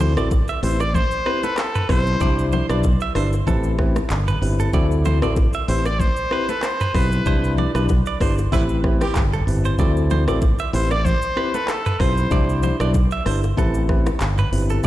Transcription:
Already playing: D2 C4 E4 F#4 A4
0.00 C5, low bongo, low conga, shaker
0.17 A1 C4 E4 F#4 A4 D5, cross-stick, shaker
0.31 kick, high bongo, shaker
0.48 E5, shaker
0.63 A1 C4 E4 G4 B4 C5, open hi-hat, low bongo
0.80 D5, cross-stick, high bongo, shaker
0.94 C5, kick, low conga, shaker
1.11 shaker
1.26 C4 E4 G4 B4, cross-stick
1.43 A4 B4, low bongo, shaker
1.58 A4, cross-stick, clap, high bongo, shaker
1.75 B4, mid tom, shaker
1.89 B1 C4 E4 G4 B4 C5, kick, cross-stick, open hi-hat
2.07 shaker
2.20 C2 D4 E4 G4 C5 D5, kick, low conga, shaker
2.39 shaker
2.52 C5, low bongo, low conga, shaker
2.69 B1 D4 E4 G4 B4 D5, cross-stick, shaker
2.83 kick, high bongo, shaker
3.00 E5, shaker
3.15 G1 D4 E4 G4 B4 C5, cross-stick, open hi-hat, low bongo
3.33 high bongo, shaker
3.47 A1 C4 E4 G4 A4 B4, kick, low conga, shaker
3.63 shaker
3.78 C4 E4 G4 B4, kick, cross-stick
3.96 cross-stick, low bongo, shaker
4.10 G1, clap, high bongo, shaker
4.28 B4, mid tom, shaker
4.42 G1 C4 E4 G4 B4, open hi-hat
4.60 A4, shaker
4.73 D2 C4 E4 F#4 A4 D5, kick, low conga, shaker
4.91 shaker
5.05 C5, low bongo, low conga, shaker
5.22 A1 C4 E4 F#4 A4 D5, cross-stick, shaker
5.36 kick, high bongo, shaker
5.53 E5, shaker
5.68 A1 C4 E4 G4 B4 C5, open hi-hat, low bongo
5.85 D5, cross-stick, high bongo, shaker
6.00 C5, kick, low conga, shaker
6.16 shaker
6.31 C4 E4 G4 B4, cross-stick
6.49 A4 B4, low bongo, shaker
6.63 C5, cross-stick, clap, high bongo, shaker
6.80 B4, mid tom, shaker
6.94 B1 C4 E4 G4 B4 C5, kick, cross-stick, open hi-hat
7.12 shaker
7.26 C2 D4 E4 G4 B4 C5, kick, low conga, shaker
7.44 shaker
7.58 D5, low bongo, low conga
7.75 B1 D4 E4 G4 B4, cross-stick, shaker
7.89 kick, high bongo, shaker
8.06 D5, shaker
8.21 G1 D4 E4 G4 B4 C5, kick, cross-stick, open hi-hat, low bongo, shaker
8.38 high bongo, shaker
8.52 A1 C3 A3 C4 E4 G4 B4, kick, low conga, shaker
8.69 shaker
8.84 C4 E4 G4 B4, kick, cross-stick
9.01 E3 C4 G4, cross-stick, low bongo, shaker
9.15 G1, kick, clap, high bongo, shaker
9.33 A4, mid tom, shaker
9.47 G1 C4 E4 G4 B4, mid tom, open hi-hat, shaker
9.65 C5, shaker
9.79 D2 C4 E4 F#4 A4 D5, kick, low conga, shaker
9.97 shaker
10.10 C5, low bongo, low conga, shaker
10.27 A1 C4 E4 F#4 A4 D5, cross-stick, shaker
10.42 kick, high bongo, shaker
10.59 E5, shaker
10.73 A1 C4 E4 G4 B4 C5, open hi-hat, low bongo
10.91 D5, cross-stick, high bongo, shaker
11.05 C5, kick, low conga, shaker
11.22 shaker
11.36 C4 E4 G4 B4, cross-stick
11.54 A4 B4, low bongo, shaker
11.68 A4, cross-stick, clap, high bongo, shaker
11.86 B4, mid tom, shaker
11.99 B1 C4 E4 G4 B4 C5, kick, cross-stick, open hi-hat
12.17 shaker
12.31 C2 D4 E4 G4 C5 D5, kick, low conga, shaker
12.49 shaker
12.63 C5, low bongo, low conga, shaker
12.80 B1 D4 E4 G4 B4 D5, cross-stick, shaker
12.94 kick, high bongo, shaker
13.11 E5, shaker
13.26 G1 D4 E4 G4 B4 C5, cross-stick, open hi-hat, low bongo
13.43 high bongo, shaker
13.57 A1 C4 E4 G4 A4 B4, kick, low conga, shaker
13.74 shaker
13.89 C4 E4 G4 B4, kick, cross-stick
14.06 cross-stick, low bongo, shaker
14.21 G1, clap, high bongo, shaker
14.38 B4, mid tom, shaker
14.52 G1 C4 E4 G4 B4, open hi-hat
14.70 A4, shaker
14.83 shaker

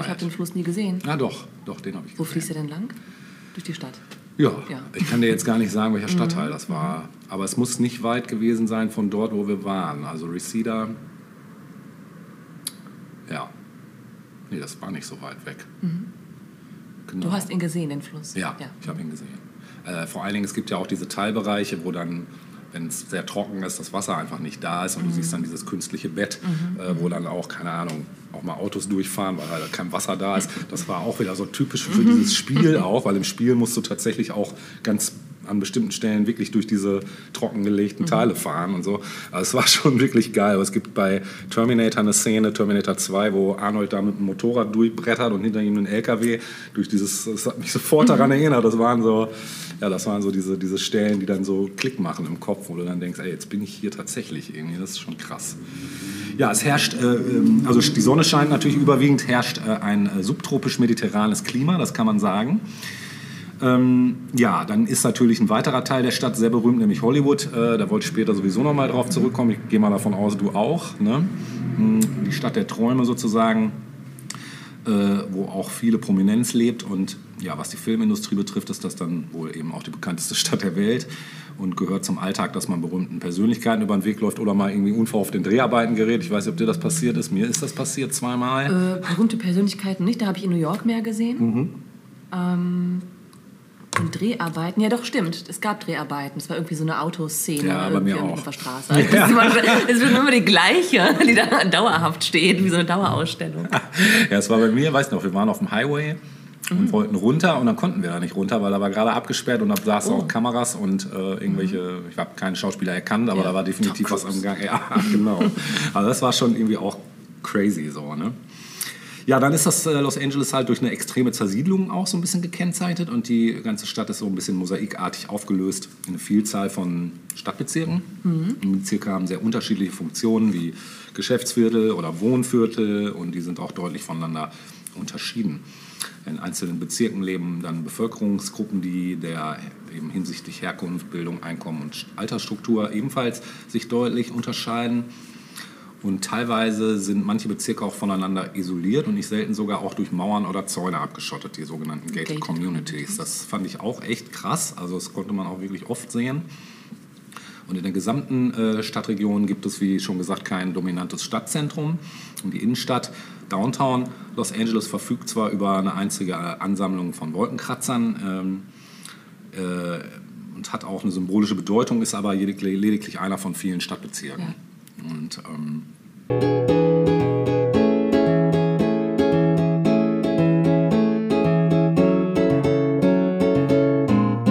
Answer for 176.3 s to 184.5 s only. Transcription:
Already playing: B2
176.41 B3 D4 G#4
176.68 E3 B3 D4 G#4
177.06 B3 D4 G#4
177.20 B2
177.46 B3 D4 G#4
177.73 A3 C#4 E4 G#4
178.12 C#4 E4 G#4
178.26 E3
178.52 C#4 E4 G#4
178.79 A3 C#4 E4 G#4
179.18 C#4 E4 G#4
179.32 E3
179.57 C#4 E4 G#4
179.85 A3 C#4 E4 G#4
180.23 C#4 E4 G#4
180.38 E3
180.64 C#4 E4 G#4
180.91 A3 C#4 E4 G#4
181.30 C#4 E4 G#4
181.44 E3
181.70 C#4 E4 G#4
181.96 F#3 C#4 E4 A4
182.35 C#4 E4 A4
182.50 C#3
182.63 C#4 E4 A4
183.02 F#3 C#4 E4 A4
183.40 C#4 E4 A4
183.55 C#3
183.69 C#4 E4 A4
184.08 A#2 G#3 C4 D4
184.46 G#3 C4 D4

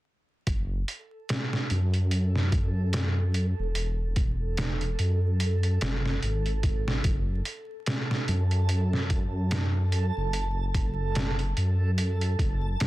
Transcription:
0.47 F#1 A4, kick, closed hi-hat
0.88 closed hi-hat
1.29 snare, closed hi-hat
1.53 snare
1.70 F#2, closed hi-hat
1.94 closed hi-hat
2.11 closed hi-hat
2.36 snare
2.52 kick, closed hi-hat
2.93 snare, closed hi-hat
3.34 closed hi-hat
3.59 E1
3.75 closed hi-hat
4.16 kick, closed hi-hat
4.57 snare, closed hi-hat
4.81 closed hi-hat
4.99 F#2, closed hi-hat
5.40 closed hi-hat
5.63 closed hi-hat
5.81 F#1, snare, closed hi-hat
6.06 snare
6.23 G#1, closed hi-hat
6.46 closed hi-hat
6.63 kick, closed hi-hat
6.88 snare
7.04 F#1, kick, closed hi-hat
7.45 closed hi-hat
7.86 snare, closed hi-hat
8.11 snare
8.28 F#2, closed hi-hat
8.51 closed hi-hat
8.69 closed hi-hat
8.93 snare
9.10 kick, closed hi-hat
9.51 snare, closed hi-hat
9.92 closed hi-hat
10.17 F#1
10.33 closed hi-hat
10.74 kick, closed hi-hat
11.15 snare, closed hi-hat
11.39 closed hi-hat
11.57 F#2, closed hi-hat
11.98 closed hi-hat
12.21 closed hi-hat
12.39 F#1, kick, closed hi-hat
12.80 F#2, snare, closed hi-hat

